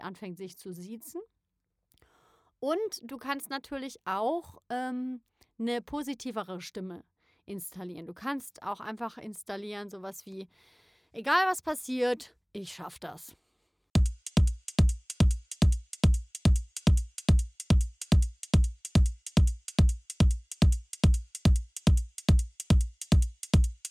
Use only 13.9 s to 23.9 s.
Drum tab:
HH |xx-xxx-xxx-xxx-x|xx-xxx-xxx-xxx-x|xx-xxx-xxx-xxx-x|xx-xxx-xxx-xxx-x|
BD |o---o---o---o---|o---o---o---o---|o---o---o---o---|o---o---o---o---|

HH |xx-xxx-xxx-xxx-x|xx-xxx-xxx-xxx-x|
BD |o---o---o---o---|o---o---o---o---|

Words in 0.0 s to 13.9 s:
anfängt, sich zu siezen. Und du kannst natürlich auch ähm, eine positivere Stimme installieren. Du kannst auch einfach installieren, sowas wie, egal was passiert, ich schaffe das.